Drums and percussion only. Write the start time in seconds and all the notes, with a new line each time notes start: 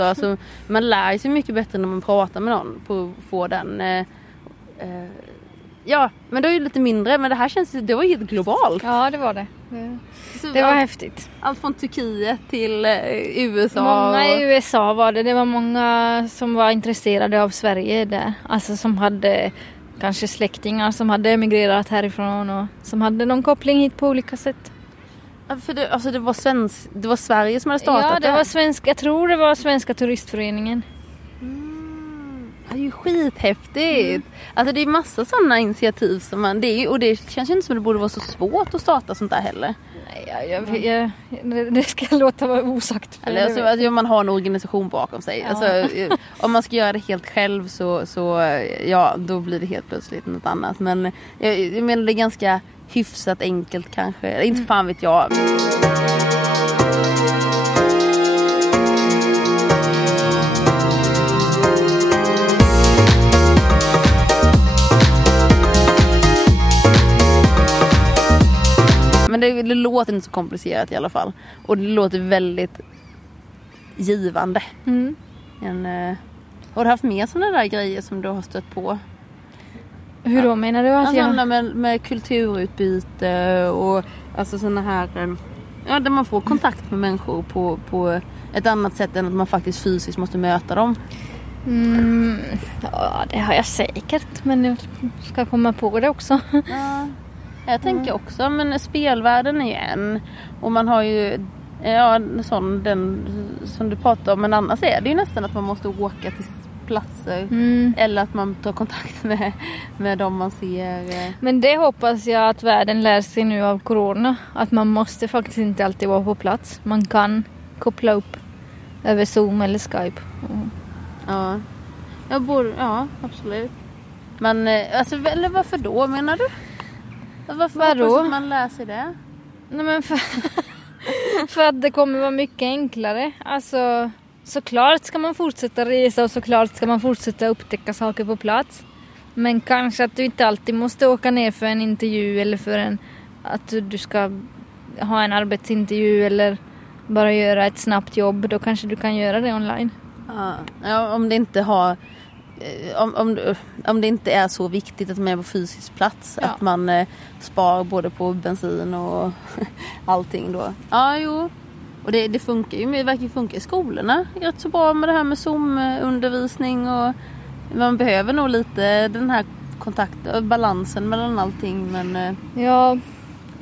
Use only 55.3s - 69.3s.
55.34 tambourine, shaker
55.47 tambourine, shaker
55.59 tambourine
55.71 tambourine, shaker
55.82 tambourine, shaker
55.96 tambourine, shaker
56.08 tambourine
56.20 tambourine, shaker
56.31 tambourine, shaker
56.44 tambourine, shaker
56.55 tambourine
56.68 tambourine, shaker
56.79 tambourine, shaker
56.93 tambourine, shaker
57.04 tambourine
57.16 tambourine, shaker
57.27 tambourine, shaker
57.41 tambourine, shaker
57.52 tambourine
57.65 tambourine, shaker
57.76 tambourine, shaker
57.89 tambourine, shaker
58.00 tambourine
58.13 tambourine, shaker
58.25 tambourine, shaker
58.37 tambourine, shaker
58.48 tambourine
58.62 tambourine, shaker
58.73 tambourine, shaker
58.86 tambourine, shaker
58.97 tambourine
59.10 tambourine, shaker
59.21 tambourine, shaker
59.33 tambourine, shaker
59.45 tambourine
59.58 tambourine, shaker
59.70 tambourine, shaker
59.82 tambourine, shaker
59.93 tambourine
60.07 tambourine, shaker
60.18 tambourine, shaker
60.31 tambourine, shaker
60.42 tambourine
60.55 tambourine, shaker
60.66 tambourine, shaker
60.80 tambourine, shaker
60.91 tambourine
61.04 tambourine, shaker
61.15 tambourine, shaker
61.28 tambourine, shaker
61.40 tambourine
61.52 tambourine, shaker
61.63 tambourine, shaker
61.76 tambourine, shaker
61.88 tambourine
62.01 tambourine, shaker
62.12 tambourine, shaker
62.25 tambourine, shaker
62.37 tambourine
62.49 tambourine, shaker
62.60 kick, closed hi-hat, crash, tambourine, shaker
62.73 tambourine
62.84 closed hi-hat, open hi-hat, tambourine, shaker
62.97 closed hi-hat, tambourine, shaker
63.08 kick, snare, clap, closed hi-hat, tambourine, shaker
63.22 tambourine, shaker
63.32 closed hi-hat, open hi-hat, tambourine, shaker
63.46 tambourine, shaker
63.57 kick, closed hi-hat, tambourine, shaker
63.70 tambourine, high woodblock, shaker
63.81 open hi-hat, tambourine, shaker
63.94 tambourine, high woodblock, shaker
64.05 kick, snare, clap, closed hi-hat, tambourine, shaker
64.18 tambourine, shaker
64.29 snare, closed hi-hat, open hi-hat, tambourine, shaker
64.42 tambourine, shaker
64.53 kick, closed hi-hat, tambourine, shaker
64.66 tambourine
64.78 closed hi-hat, open hi-hat, tambourine, shaker
64.90 snare, tambourine, shaker
65.02 kick, snare, clap, closed hi-hat, tambourine, shaker
65.15 closed hi-hat, tambourine, shaker
65.26 snare, closed hi-hat, open hi-hat, tambourine, shaker
65.39 tambourine, shaker
65.50 kick, closed hi-hat, tambourine, shaker
65.63 tambourine, high woodblock, shaker
65.74 closed hi-hat, open hi-hat, tambourine, shaker
65.88 tambourine, high woodblock, shaker
65.98 kick, snare, clap, closed hi-hat, tambourine, shaker
66.12 tambourine, shaker
66.23 snare, closed hi-hat, open hi-hat, tambourine, shaker
66.36 snare, open hi-hat, tambourine, shaker
66.47 kick, closed hi-hat, tambourine, shaker
66.60 tambourine
66.71 closed hi-hat, open hi-hat, tambourine, shaker
66.84 closed hi-hat, tambourine, shaker
66.95 kick, snare, clap, closed hi-hat, tambourine, shaker
67.09 tambourine, shaker
67.20 closed hi-hat, open hi-hat, tambourine, shaker
67.33 tambourine, shaker
67.44 kick, closed hi-hat, tambourine, shaker
67.57 tambourine, high woodblock, shaker
67.68 open hi-hat, tambourine, shaker
67.81 tambourine, high woodblock, shaker
67.92 kick, snare, clap, closed hi-hat, tambourine, shaker
68.05 tambourine, shaker
68.16 snare, closed hi-hat, open hi-hat, tambourine, shaker
68.30 tambourine, shaker
68.41 kick, closed hi-hat, tambourine, shaker
68.54 tambourine
68.64 closed hi-hat, open hi-hat, tambourine, shaker
68.78 snare, tambourine, shaker
68.89 kick, snare, clap, closed hi-hat, tambourine, shaker
69.02 closed hi-hat, tambourine, shaker
69.13 snare, closed hi-hat, open hi-hat, tambourine, shaker